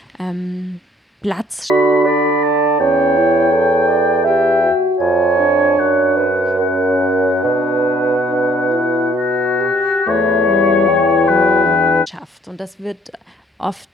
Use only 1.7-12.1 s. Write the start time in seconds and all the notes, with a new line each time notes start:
Already playing: D3 D4 F#4 B5
2.04 D5 B5
2.43 A5
2.80 E2 C#4 C#5 G5
3.17 E4
3.52 A4
3.88 D5
4.25 G4 E5 G5
4.63 F#4
4.99 F2 F4 C#5 G#5
5.39 D4
5.79 F#2 F#5
6.17 B4
6.58 C#4 A#4 F#5
7.43 B2 D4 B4 F#5
8.29 D4
8.71 E4
9.13 F#4
9.60 G4
10.07 E2 A3 E4 C#5 E5
10.48 G3
10.88 E3 E4 G5
11.28 F#3 B4
11.66 E3 D4 G5